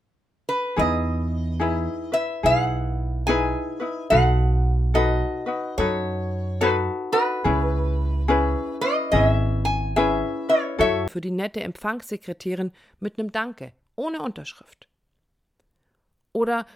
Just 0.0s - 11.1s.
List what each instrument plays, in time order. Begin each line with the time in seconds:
0.49 resonator guitar played with a steel bar B4
0.76 upright bass E2, ukulele D#4 E4 G#4 B4, resonator guitar played with a steel bar D#5
1.60 ukulele D#4 E4 G#4 B4
2.12 ukulele E4 B4, resonator guitar played with a steel bar E5
2.43 upright bass B1, ukulele D#4 E4 G#4 B4, resonator guitar played with a steel bar F#5
3.27 ukulele D#4 E4 G#4 B4, resonator guitar played with a steel bar G#5
3.80 ukulele D#4 E4 B4
4.10 upright bass B1, ukulele D#4 F#4 A4 B4, resonator guitar played with a steel bar F#5
4.94 ukulele D#4 F#4 A4 B4, resonator guitar played with a steel bar D#5
5.46 ukulele D#4 F#4 B4
5.78 upright bass F#2, ukulele D#4 F#4 A4 B4, resonator guitar played with a steel bar C#5
6.61 ukulele D#4 F#4 A4 B4, resonator guitar played with a steel bar B4
7.12 ukulele D#4 F#4 B4, resonator guitar played with a steel bar B4
7.44 upright bass C#2, ukulele C#4 E4 G#4 B4
8.28 ukulele C#4 E4 G#4 B4
8.81 ukulele C#4 E4 B4, resonator guitar played with a steel bar D#5
9.12 upright bass G#1, ukulele C#4 E4 G#4 B4, resonator guitar played with a steel bar D#5
9.25 resonator guitar played with a steel bar E5
9.65 resonator guitar played with a steel bar G#5
9.96 ukulele C#4 E4 G#4 B4, resonator guitar played with a steel bar E5
10.49 ukulele C#4 E4 B4, resonator guitar played with a steel bar C#5
10.79 upright bass F#2, ukulele E4 F#4 A4 C#5, resonator guitar played with a steel bar E5